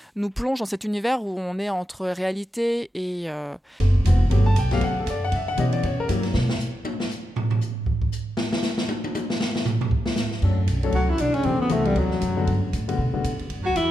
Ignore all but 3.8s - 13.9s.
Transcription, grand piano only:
4.06 4.19 E3 medium
4.06 4.19 B3 medium
4.06 4.19 C4 medium
4.06 4.20 F#4 medium
4.30 4.44 F#3 medium
4.30 4.44 A3 medium
4.30 4.44 B3 medium
4.30 4.45 G4 medium
4.46 4.56 A5 loud
4.59 4.72 G5 medium
4.71 4.80 F#3 medium
4.71 4.81 A3 medium
4.71 4.81 B3 medium
4.71 4.81 G4 medium
4.71 4.82 F5 loud
4.84 4.97 F#5 loud
5.00 5.08 A4 medium
5.10 5.23 D5 medium
5.24 5.33 F#5 loud
5.35 5.48 E5 medium
5.48 5.58 F#5 loud
5.57 5.83 E3 medium
5.57 5.83 B3 medium
5.57 5.84 C#4 medium
5.57 5.84 G4 medium
5.57 5.73 D#5 medium
5.73 5.83 D5 medium
5.85 5.99 C#5 medium
6.00 6.06 A#4 loud
6.08 6.22 F#3 medium
6.08 6.23 A#3 medium
6.08 6.23 E4 medium
6.08 6.23 G4 medium
10.43 10.57 F#3 medium
10.43 10.57 A3 medium
10.43 10.57 C#4 medium
10.43 10.57 D4 medium
10.43 10.57 A4 medium
10.83 10.93 F#3 medium
10.83 10.93 A3 medium
10.83 10.93 C#4 medium
10.83 10.93 D4 medium
10.83 10.93 A4 medium
11.45 11.59 E3 medium
11.45 11.59 A3 medium
11.45 11.59 B3 medium
11.45 11.59 C4 medium
11.45 11.59 G4 medium
11.70 11.96 E3 medium
11.70 11.96 A3 medium
11.70 11.96 B3 medium
11.70 11.96 C4 medium
11.70 11.96 F#4 medium
12.36 12.46 D3 medium
12.36 12.46 G3 medium
12.36 12.46 A3 medium
12.36 12.46 B3 medium
12.36 12.46 F#4 medium
12.88 12.97 D3 medium
12.88 12.98 G3 medium
12.88 12.98 A3 medium
12.88 12.98 B3 medium
12.88 12.98 F#4 medium
13.13 13.23 D3 medium
13.13 13.23 G3 medium
13.13 13.23 A3 medium
13.13 13.23 B3 medium
13.13 13.23 F#4 medium

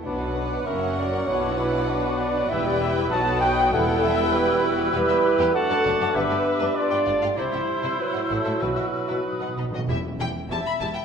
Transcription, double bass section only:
0.05 0.63 B1 soft
0.67 1.28 F#1 medium
1.29 2.49 B1 medium
2.51 3.10 E1 medium
3.11 3.71 B1 medium
3.72 4.93 E1 medium
4.94 5.00 E1 medium
5.86 5.92 F#1 medium
6.16 6.22 G1 medium
7.08 7.14 G1 medium
7.38 7.44 C2 medium
8.31 8.37 A1 medium
8.63 8.69 B1 medium
9.58 9.64 B1 medium
9.89 9.97 E1 medium
10.19 10.27 E1 medium
10.50 10.58 E1 medium
10.81 10.89 E1 medium

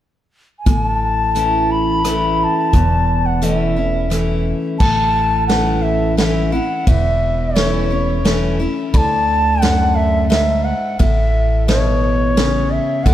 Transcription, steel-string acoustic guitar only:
0.66 1.97 A2 medium
1.35 2.01 E3 medium
1.35 2.01 A3 medium
1.35 2.01 C#4 medium
1.35 2.01 E4 medium
2.04 2.70 E3 soft
2.04 2.70 A3 medium
2.04 2.71 C#4 medium
2.04 2.71 E4 medium
2.73 4.04 E2 medium
3.42 3.75 E3 soft
3.42 3.75 A3 medium
3.42 3.76 C#4 medium
3.42 3.75 E4 medium
3.76 4.10 C#4 soft
3.76 4.10 E4 soft
4.10 4.76 E3 soft
4.10 4.77 A3 medium
4.10 4.77 C#4 medium
4.10 4.77 E4 medium
4.80 6.11 A2 medium
5.49 6.14 E3 medium
5.49 6.15 A3 medium
5.49 6.15 C#4 medium
5.49 6.15 E4 medium
6.17 6.51 E3 medium
6.17 6.51 A3 medium
6.17 6.51 C#4 medium
6.17 6.51 E4 medium
6.52 6.87 C#4 soft
6.52 6.85 E4 medium
6.87 8.18 E2 medium
7.55 7.89 E3 medium
7.55 7.89 A3 medium
7.55 7.89 C#4 medium
7.55 7.89 E4 medium
7.90 8.24 C#4 soft
7.90 8.23 E4 soft
8.25 8.58 E3 medium
8.25 8.58 A3 medium
8.25 8.58 C#4 medium
8.25 8.59 E4 medium
8.60 8.93 C#4 soft
8.60 8.92 E4 medium
8.94 10.24 D3 medium
9.62 10.28 F#2 medium
10.30 10.96 G#2 medium
10.99 12.30 A2 medium
11.68 12.34 B2 medium
12.37 13.02 C#3 medium
13.06 13.14 D3 medium

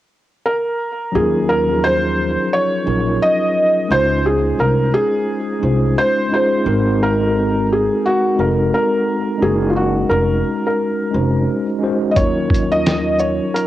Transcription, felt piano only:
0.46 1.16 A#4 medium
1.15 1.50 G#4 medium
1.49 1.84 A#4 loud
1.84 2.48 C5 loud
2.53 3.17 C#5 loud
3.22 3.86 D#5 loud
3.92 4.22 C5 loud
4.26 4.57 G#4 medium
4.60 4.91 A#4 medium
4.94 5.93 G#4 loud
5.98 6.32 C5 loud
6.34 7.03 C5 medium
7.03 7.66 A#4 medium
7.72 8.06 G#4 medium
8.06 8.36 F#4 loud
8.40 8.73 A#4 medium
8.74 9.44 A#4 medium
9.42 9.69 G#4 medium
9.70 9.75 F4 medium
9.76 10.08 F#4 medium
10.09 10.65 A#4 medium
10.67 11.66 A#4 medium
12.11 12.17 D#5 medium
12.16 12.74 C#5 medium
12.72 13.21 D#5 loud
13.20 13.55 C#5 medium
13.54 13.66 A#4 medium

